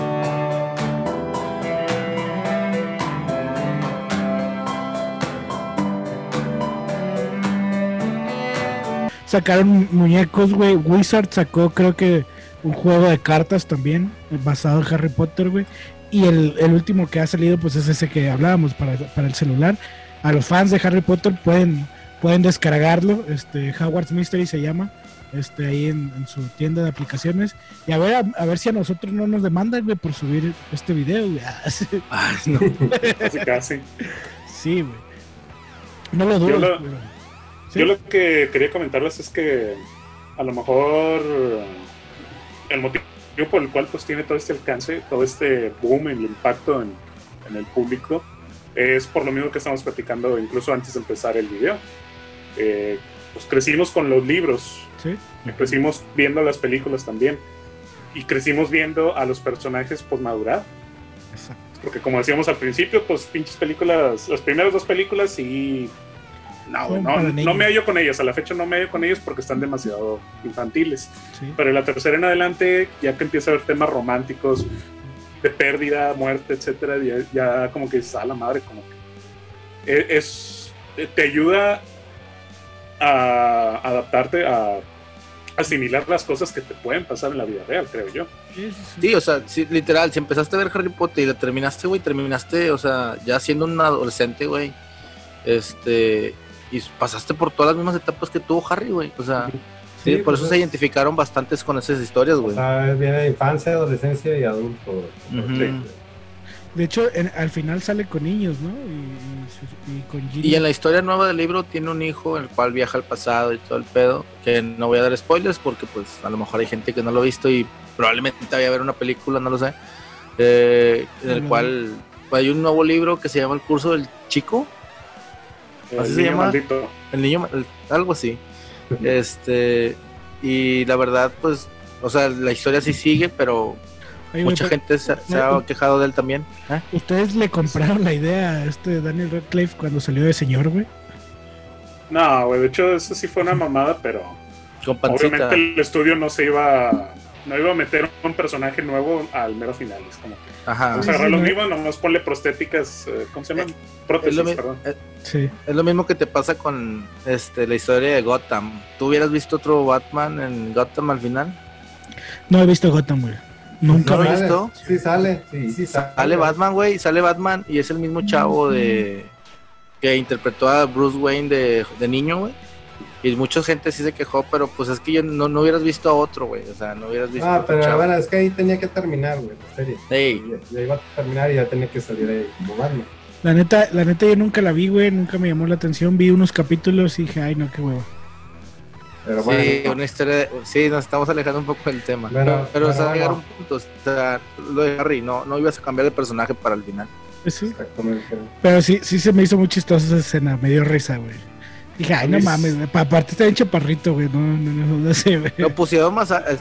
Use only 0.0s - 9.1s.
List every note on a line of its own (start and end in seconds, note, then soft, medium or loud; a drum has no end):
0.00 0.56 A1 loud
0.00 1.03 D2 medium
0.00 1.03 D3 medium
0.00 1.06 D3 loud
0.00 1.02 F#3 medium
0.00 0.22 A3 soft
0.00 1.03 A3 medium
0.00 0.23 D4 medium
0.00 1.03 D4 medium
0.00 0.23 F#4 medium
0.00 1.04 F#4 medium
0.00 0.77 A4 medium
0.00 1.03 A4 medium
0.00 0.49 D5 medium
0.00 1.03 D5 medium
0.00 1.04 D5 medium
0.00 0.21 A5 medium
0.00 1.05 A5 medium
0.23 0.51 D3 medium
0.23 0.51 A3 medium
0.23 0.50 D4 medium
0.23 0.48 F#4 medium
0.23 1.06 A5 medium
0.23 cajon bass loud
0.23 shaker medium
0.49 0.78 A3 soft
0.49 0.79 D4 medium
0.49 0.78 F#4 medium
0.49 1.06 D5 medium
0.49 cajon bass medium
0.49 shaker medium
0.78 1.01 D2 medium
0.78 1.06 D3 medium
0.78 1.07 A3 medium
0.78 1.07 D4 medium
0.78 1.05 F#4 medium
0.78 1.06 A4 medium
0.78 1.05 A5 medium
0.78 cajon bass loud
0.78 cajon slap loud
0.78 clap medium
0.78 shaker medium
1.05 1.72 E2 loud
1.05 3.24 E2 medium
1.05 3.24 E3 medium
1.05 1.34 E3 soft
1.05 3.23 G3 medium
1.05 1.35 G3 soft
1.05 3.24 B3 medium
1.05 1.35 B3 medium
1.05 1.34 E4 medium
1.05 3.24 E4 medium
1.05 3.24 B4 medium
1.05 3.24 E5 medium
1.05 5.74 E5 medium
1.05 7.97 G5 medium
1.05 1.33 B5 medium
1.05 3.26 B5 medium
1.05 cajon bass medium
1.05 shaker medium
1.34 1.62 E2 medium
1.34 1.62 B2 medium
1.34 1.63 E3 medium
1.34 1.63 G3 loud
1.34 1.63 B3 medium
1.34 1.61 E4 medium
1.34 2.16 B5 loud
1.34 cajon bass loud
1.34 shaker loud
1.62 1.75 E3 loud
1.62 1.90 G3 soft
1.62 1.91 B3 soft
1.62 1.90 E4 medium
1.62 2.43 E5 medium
1.62 cajon bass medium
1.62 shaker medium
1.66 1.88 E3 soft
1.76 2.32 E3 medium
1.89 2.77 B1 loud
1.89 2.17 E3 medium
1.89 2.17 G3 medium
1.89 2.16 B3 medium
1.89 2.15 E4 medium
1.89 2.71 B4 medium
1.89 cajon bass medium
1.89 cajon bass loud
1.89 cajon slap loud
1.89 clap medium
1.89 shaker medium
2.16 2.45 E3 soft
2.16 2.45 G3 soft
2.16 2.45 B3 soft
2.16 2.45 E4 medium
2.16 2.99 B5 medium
2.16 cajon bass medium
2.16 shaker medium
2.31 2.47 F#3 loud
2.45 2.73 E2 medium
2.45 2.73 B2 medium
2.45 2.73 E3 medium
2.45 2.75 G3 loud
2.45 2.73 G3 medium
2.45 2.73 B3 medium
2.45 2.72 E4 medium
2.45 3.27 E5 medium
2.45 cajon bass medium
2.45 cajon bass loud
2.45 shaker medium
2.73 3.03 E3 loud
2.73 2.98 E3 soft
2.73 3.00 G3 soft
2.73 3.01 B3 soft
2.73 3.01 E4 medium
2.73 3.28 B4 medium
2.73 cajon bass medium
2.73 shaker medium
3.00 3.22 E2 loud
3.00 3.28 D3 loud
3.00 3.28 E3 medium
3.00 3.28 G3 medium
3.00 3.29 B3 medium
3.00 3.26 E4 medium
3.00 3.28 B5 medium
3.00 cajon bass loud
3.00 cajon slap loud
3.00 clap medium
3.00 shaker medium
3.28 3.94 E2 medium
3.28 5.46 E2 medium
3.28 3.59 C3 loud
3.28 5.46 E3 medium
3.28 5.46 G3 medium
3.28 3.55 G3 soft
3.28 5.46 C4 medium
3.28 3.56 C4 soft
3.28 3.56 E4 medium
3.28 5.46 E4 medium
3.28 5.47 C5 medium
3.28 4.10 E5 medium
3.28 5.47 E5 medium
3.28 5.76 C6 medium
3.28 cajon bass medium
3.28 shaker medium
3.55 3.85 D3 loud
3.55 3.83 E3 medium
3.55 3.84 G3 medium
3.55 3.84 C4 medium
3.55 3.82 E4 medium
3.55 4.37 C5 medium
3.55 cajon bass medium
3.55 cajon bass loud
3.55 shaker medium
3.83 4.95 C3 medium
3.83 4.11 G3 soft
3.83 4.12 C4 medium
3.83 4.11 E4 medium
3.83 4.65 C6 loud
3.83 cajon bass medium
3.83 clap medium
4.11 4.99 G2 loud
4.11 4.39 E3 medium
4.11 4.40 G3 medium
4.11 4.40 C4 medium
4.11 4.38 E4 medium
4.11 4.93 E5 medium
4.11 cajon bass loud
4.11 cajon slap loud
4.11 clap loud
4.11 shaker medium
4.39 4.67 G3 soft
4.39 4.67 C4 medium
4.39 4.67 E4 soft
4.39 5.21 C5 medium
4.39 cajon bass medium
4.66 4.95 E3 medium
4.66 4.95 G3 medium
4.66 4.94 C4 medium
4.66 4.93 E4 loud
4.66 5.49 C6 medium
4.66 cajon bass loud
4.66 shaker medium
4.94 5.21 G3 soft
4.94 5.22 C4 soft
4.94 5.22 E4 medium
4.94 5.78 E5 medium
4.94 cajon bass medium
4.94 shaker medium
5.22 5.66 E2 medium
5.22 5.50 E3 medium
5.22 5.50 G3 medium
5.22 5.50 C4 medium
5.22 5.49 E4 medium
5.22 5.78 C5 medium
5.22 cajon bass loud
5.22 cajon slap loud
5.22 clap medium
5.22 shaker medium
5.50 5.77 G3 soft
5.50 5.78 C4 soft
5.50 5.78 E4 medium
5.50 5.78 C6 medium
5.50 cajon bass medium
5.50 shaker medium
5.77 7.96 G1 medium
5.77 6.05 G2 medium
5.77 7.96 G2 medium
5.77 6.00 G2 medium
5.77 7.96 D3 medium
5.77 6.05 D3 loud
5.77 6.06 G3 medium
5.77 7.96 B3 medium
5.77 6.06 B3 loud
5.77 7.96 D4 medium
5.77 6.05 D4 medium
5.77 6.04 G4 medium
5.77 7.96 B4 medium
5.77 9.09 D5 medium
5.77 7.97 D5 medium
5.77 6.60 B5 medium
5.77 7.98 B5 medium
5.77 cajon bass loud
5.77 cajon bass medium
5.77 shaker medium
6.05 6.20 B2 medium
6.05 6.31 G3 soft
6.05 6.32 B3 soft
6.05 6.34 D4 soft
6.05 6.33 G4 medium
6.05 6.87 D5 medium
6.05 cajon bass medium
6.05 shaker medium
6.20 6.46 D3 medium
6.33 7.22 D2 loud
6.33 6.61 G3 medium
6.33 6.61 B3 medium
6.33 6.61 D4 medium
6.33 6.59 G4 medium
6.33 7.15 B4 medium
6.33 cajon bass loud
6.33 cajon slap loud
6.33 clap loud
6.33 shaker medium
6.49 6.79 D3 medium
6.60 6.88 G3 soft
6.60 6.89 B3 medium
6.60 6.89 D4 medium
6.60 6.89 G4 medium
6.60 7.43 B5 medium
6.60 cajon bass medium
6.60 shaker medium
6.78 6.90 E3 medium
6.88 7.17 G2 medium
6.88 7.17 D3 medium
6.88 7.33 F#3 loud
6.88 7.17 G3 medium
6.88 7.17 B3 medium
6.88 7.16 D4 medium
6.88 7.15 G4 medium
6.88 7.71 D5 medium
6.88 cajon bass medium
6.88 cajon bass loud
6.88 shaker medium
7.16 7.44 G3 soft
7.16 7.45 B3 medium
7.16 7.45 D4 soft
7.16 7.44 G4 medium
7.16 8.00 B4 medium
7.16 cajon bass medium
7.16 shaker medium
7.32 8.02 G3 loud
7.44 7.89 G2 loud
7.44 7.73 G3 medium
7.44 7.73 B3 medium
7.44 7.71 D4 medium
7.44 7.70 G4 medium
7.44 8.00 B5 medium
7.44 cajon bass loud
7.44 cajon slap loud
7.44 clap medium
7.44 shaker loud
7.72 7.99 G3 soft
7.72 8.00 B3 soft
7.72 8.00 D4 medium
7.72 8.00 G4 medium
7.72 8.00 D5 medium
7.72 cajon bass medium
7.72 shaker medium
7.98 9.09 D2 medium
7.98 8.22 D2 loud
7.98 8.28 D3 medium
7.98 9.09 D3 medium
7.98 9.09 F#3 medium
7.98 9.09 A3 medium
7.98 8.29 A3 loud
7.98 8.28 A3 medium
7.98 9.09 D4 medium
7.98 8.27 D4 medium
7.98 9.09 F#4 medium
7.98 8.25 F#4 medium
7.98 8.82 A4 medium
7.98 9.09 A4 medium
7.98 9.09 D5 medium
7.98 9.09 A5 medium
7.98 cajon bass medium
7.98 cajon bass loud
7.98 shaker loud
8.27 8.55 A3 soft
8.27 8.85 B3 loud
8.27 8.56 D4 soft
8.27 8.55 F#4 medium
8.27 9.09 A5 medium
8.27 cajon bass medium
8.27 shaker medium
8.55 9.09 A1 loud
8.55 8.83 D3 medium
8.55 8.83 A3 medium
8.55 8.82 D4 medium
8.55 8.81 F#4 medium
8.55 9.09 D5 medium
8.55 cajon bass loud
8.55 cajon slap loud
8.55 clap loud
8.55 shaker loud
8.82 9.09 A3 loud
8.82 9.09 A3 soft
8.82 9.09 D4 medium
8.82 9.09 F#4 medium
8.82 9.09 A4 medium
8.82 cajon bass medium
8.82 shaker medium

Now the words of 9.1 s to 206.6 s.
Sacaron muñecos, güey. Wizard sacó, creo que un juego de cartas también, basado en Harry Potter, güey. Y el, último que ha salido, pues es ese que hablábamos para, el celular. A los fans de Harry Potter pueden, pueden descargarlo. Este, Howard's Mystery se llama. Este, ahí en, su tienda de aplicaciones. Y a ver, a, ver si a nosotros no nos demandan, güey, por subir este video, güey. Ay, no. casi, casi. Sí, güey. No lo dudo. Yo, lo, yo lo que quería comentarles es que a lo mejor el motivo por el cual pues tiene todo este alcance, todo este boom, el impacto en, el público, es por lo mismo que estamos platicando incluso antes de empezar el video. Eh, pues crecimos con los libros, ¿Sí? crecimos viendo las películas también, y crecimos viendo a los personajes pues madurar. Porque como decíamos al principio, pues pinches películas, las primeras dos películas sí no, no, me hallo con ellos. A la fecha no me hallo con ellos porque están demasiado infantiles. Pero en la tercera en adelante, ya que empieza a haber temas románticos de pérdida, muerte, etcétera, ya, como que dices, a la madre, como que e, es, te ayuda a adaptarte a asimilar las cosas que te pueden pasar en la vida real, creo yo. Sí, o sea, literal, si empezaste a ver Harry Potter y la terminaste, güey, terminaste, o sea, ya siendo un adolescente, güey, este, y pasaste por todas las mismas etapas que tuvo Harry, güey. O sea, sí, por eso pues se identificaron bastantes con esas historias, güey. O sea, viene de infancia, adolescencia y adulto. De hecho, al final sale con niños, ¿no? Y, con y, en la historia nueva del libro tiene un hijo, el cual viaja al pasado y todo el pedo. Que no voy a dar spoilers porque, pues, a lo mejor hay gente que no lo ha visto y probablemente vaya a ver una película, no lo sé. Eh, en el cual hay un nuevo libro que se llama El curso del chico así se llama. El niño, algo así. este, y la verdad, pues, o sea, la historia sí sigue, pero mucha gente se, ha quejado de él también. ¿eh? ¿Ustedes le compraron la idea a este Daniel Radcliffe cuando salió de señor, güey? No, güey, de hecho, eso sí fue una mamada, pero. Obviamente el estudio no se iba no iba a meter un personaje nuevo al mero final. Es como que Ajá. vamos a agarrar lo mismo, nomás ponle prostéticas, eh, ¿cómo se llaman? Prótesis, perdón. Eh, sí. Es lo mismo que te pasa con este la historia de Gotham. ¿Tú hubieras visto otro Batman en Gotham al final? No he visto Gotham, güey. Nunca lo he visto. Sí sale, sí, sí sale. Sale Batman, güey, sale Batman y es el mismo chavo de que interpretó a Bruce Wayne de, de niño, güey. Y mucha gente sí se quejó, pero pues es que yo no, no hubieras visto a otro, güey. O sea, no hubieras visto Ah, pero bueno, es que ahí tenía que terminar, güey, la serie. Sí. Ya, iba a terminar y ya tenía que salir ahí como La neta, la neta yo nunca la vi, güey, nunca me llamó la atención. Vi unos capítulos y dije, ay, no, qué huevo. Pero bueno, sí, una historia, sí, nos estamos alejando un poco del tema. pero, pero o sea, llegar a un punto, o sea, lo de Harry, no, no ibas a cambiar de personaje para el final. Pues sí. Pero sí, sí se me hizo muy chistosa esa escena, me dio risa, güey. Dije, ay, no mames, aparte está bien chaparrito, güey, no, no, no, no sé, güey. Lo pusieron, más